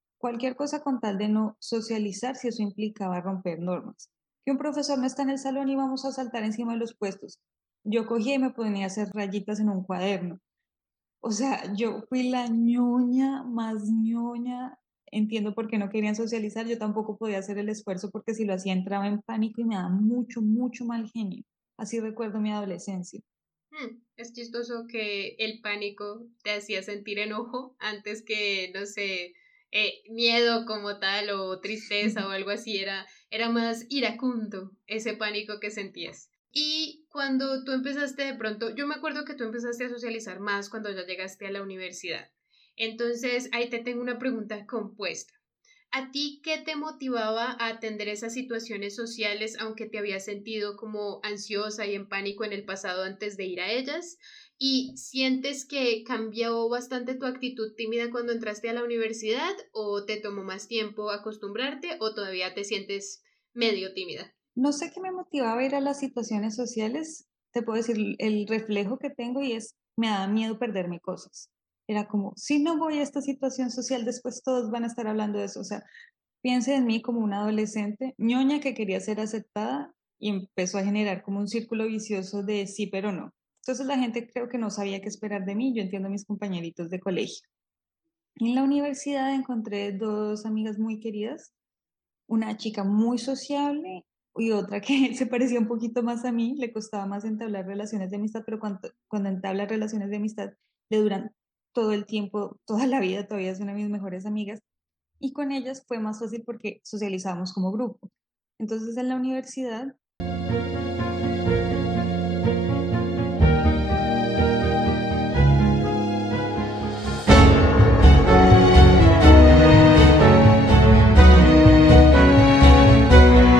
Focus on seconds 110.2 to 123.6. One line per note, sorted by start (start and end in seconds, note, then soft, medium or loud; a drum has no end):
110.20 113.37 F2 soft
110.20 113.37 F3 soft
110.20 113.38 A#3 soft
110.20 113.38 C#4 soft
110.20 113.38 C#5 soft
110.20 113.38 F5 soft
110.50 110.58 A#2 soft
110.50 110.73 A#4 soft
110.74 110.81 A#2 soft
110.74 110.82 C#4 soft
110.98 111.06 A#2 soft
110.98 111.07 F4 soft
111.23 111.31 A#2 soft
111.23 111.32 C#4 soft
111.47 111.70 A#1 soft
111.47 111.55 A#2 soft
111.47 111.70 A#4 soft
111.71 111.79 A#2 soft
111.71 111.80 C#4 soft
111.95 112.03 A#2 soft
111.95 112.04 F4 soft
112.44 112.52 A#2 medium
112.44 112.67 A#4 soft
112.68 112.77 A#2 soft
112.68 112.76 C#4 soft
112.93 113.01 A#2 soft
112.93 113.01 F4 soft
113.17 113.26 A#2 soft
113.17 113.25 C#4 soft
113.41 113.50 D#2 medium
113.41 113.64 D#2 soft
113.41 115.32 A#2 soft
113.41 115.32 G3 soft
113.41 115.32 A#3 soft
113.41 115.36 D#4 soft
113.41 113.64 A#4 medium
113.41 115.32 D#5 medium
113.41 115.32 G5 medium
113.41 taiko soft
113.65 113.74 D#2 soft
113.65 113.73 D#4 soft
113.90 113.98 D#2 soft
113.90 113.98 G4 soft
114.38 114.47 D#2 soft
114.38 114.61 A#4 soft
114.62 114.71 D#2 soft
114.62 114.70 D#4 soft
114.86 114.95 D#2 soft
114.86 114.94 G4 soft
115.11 115.20 D#2 soft
115.11 115.19 D#4 soft
115.34 115.58 C#2 soft
115.34 115.44 C#2 soft
115.34 117.02 G#2 soft
115.34 117.02 G#3 soft
115.34 117.05 B3 soft
115.34 117.05 F4 soft
115.34 115.58 B4 soft
115.34 117.10 F5 soft
115.34 117.10 G#5 soft
115.34 cymbal swell soft
115.59 115.68 C#2 soft
115.59 115.67 F4 soft
115.84 115.92 C#2 soft
115.84 115.92 G#4 soft
116.32 116.40 C#2 soft
116.32 116.56 B4 soft
116.57 116.65 C#2 soft
116.57 116.65 F4 soft
116.81 116.89 C#2 soft
116.81 116.90 G#4 soft
117.06 117.14 C#2 soft
117.06 117.14 F4 soft
117.28 117.53 F#1 loud
117.28 118.23 C#3 loud
117.28 117.52 C#3 medium
117.28 117.52 F#3 medium
117.28 118.23 A3 loud
117.28 118.23 C#4 loud
117.28 117.52 A4 loud
117.28 118.23 C#5 loud
117.28 117.52 F#5 loud
117.28 taiko loud
117.28 tam-tam medium
117.28 sub drop medium
117.54 117.63 F#1 medium
117.54 117.62 G#4 medium
117.54 117.62 E5 medium
117.78 117.87 F#1 medium
117.78 117.86 A4 medium
117.78 117.86 F#5 medium
117.78 taiko low-mid medium
118.02 118.11 F#1 medium
118.02 118.25 A4 medium
118.02 118.25 F#5 medium
118.02 taiko medium
118.26 118.35 F#1 medium
118.26 118.44 C#3 medium
118.26 118.44 F#3 medium
118.26 118.98 F#3 medium
118.26 118.99 C#4 medium
118.26 118.98 F#4 medium
118.26 118.34 G#4 medium
118.26 118.44 A4 medium
118.26 118.34 E5 medium
118.26 119.00 F#5 loud
118.49 118.59 F#1 medium
118.49 118.57 A4 medium
118.49 118.58 F#5 medium
118.49 taiko low-mid medium
118.75 118.84 F#1 medium
118.75 118.98 A4 medium
118.75 118.98 F#5 medium
118.75 taiko medium
118.99 119.08 F#1 medium
118.99 119.24 E3 medium
118.99 119.24 C#4 medium
118.99 119.24 E4 loud
118.99 119.07 G#4 medium
118.99 119.07 E5 medium
118.99 119.24 E5 medium
118.99 taiko low-mid medium
119.22 119.32 F#1 medium
119.22 119.40 C#3 medium
119.22 120.18 D#3 loud
119.22 119.40 F#3 medium
119.22 120.19 B3 loud
119.22 120.20 D#4 loud
119.22 119.46 A4 medium
119.22 119.41 A4 medium
119.22 120.19 D#5 loud
119.22 119.45 F#5 loud
119.22 taiko loud
119.48 119.56 F#1 medium
119.48 119.56 G#4 medium
119.48 119.56 E5 medium
119.72 119.80 F#1 medium
119.72 119.81 A4 medium
119.72 119.80 F#5 medium
119.72 taiko low-mid medium
119.96 120.04 F#1 medium
119.96 120.19 A4 medium
119.96 120.19 F#5 loud
119.96 taiko medium
120.20 120.28 F#1 medium
120.20 120.37 C#3 medium
120.20 120.69 C#3 medium
120.20 120.37 F#3 medium
120.20 120.68 A3 medium
120.20 120.69 C#4 loud
120.20 120.29 G#4 medium
120.20 120.37 A4 medium
120.20 120.70 C#5 medium
120.20 120.28 E5 medium
120.44 120.52 F#1 medium
120.44 120.53 A4 medium
120.44 120.53 F#5 medium
120.44 taiko low-mid medium
120.68 120.76 F#1 medium
120.68 121.16 A2 medium
120.68 121.17 F#3 medium
120.68 121.17 A3 loud
120.68 120.92 A4 medium
120.68 121.18 A4 medium
120.68 120.91 F#5 medium
120.68 taiko medium
120.93 121.01 F#1 medium
120.93 121.02 G#4 medium
120.93 121.02 E5 medium
120.93 taiko low-mid soft
121.16 121.25 B1 medium
121.16 121.34 B2 medium
121.16 121.41 F#3 loud
121.16 121.34 F#3 medium
121.16 121.41 D#4 medium
121.16 121.41 F#4 loud
121.16 121.40 B4 loud
121.16 121.34 B4 medium
121.16 121.39 F#5 medium
121.16 121.41 F#5 loud
121.16 taiko loud
121.40 121.49 B1 medium
121.40 122.14 D#3 loud
121.40 122.14 B3 medium
121.40 122.12 D#4 loud
121.40 121.48 A4 medium
121.40 122.13 D#5 medium
121.40 121.49 E5 medium
121.65 121.74 B1 medium
121.65 121.74 B4 medium
121.65 121.74 F#5 medium
121.65 taiko low-mid medium
121.89 121.97 B1 loud
121.89 122.12 B4 medium
121.89 122.12 F#5 medium
121.89 taiko medium
122.12 122.21 B1 medium
122.12 122.30 B2 medium
122.12 123.09 C#3 medium
122.12 122.30 F#3 medium
122.12 123.11 A3 medium
122.12 123.10 C#4 loud
122.12 122.21 A4 medium
122.12 122.31 B4 medium
122.12 123.11 C#5 loud
122.12 122.20 E5 medium
122.37 122.46 B1 medium
122.37 122.45 B4 medium
122.37 122.45 F#5 medium
122.37 taiko low-mid medium
122.62 122.71 B1 medium
122.62 122.85 B4 medium
122.62 122.85 F#5 loud
122.62 taiko medium
122.86 122.95 B1 medium
122.86 122.94 A4 medium
122.86 122.95 E5 medium
122.86 taiko low-mid medium
123.09 123.19 B1 medium
123.09 123.59 B2 loud
123.09 123.28 B2 medium
123.09 123.59 F#3 loud
123.09 123.28 F#3 medium
123.09 123.59 B3 loud
123.09 123.28 B4 medium
123.09 123.33 B4 loud
123.09 123.59 B4 loud
123.09 123.33 F#5 loud
123.09 taiko loud
123.35 123.43 B1 medium
123.35 123.43 A4 medium
123.35 123.44 E5 medium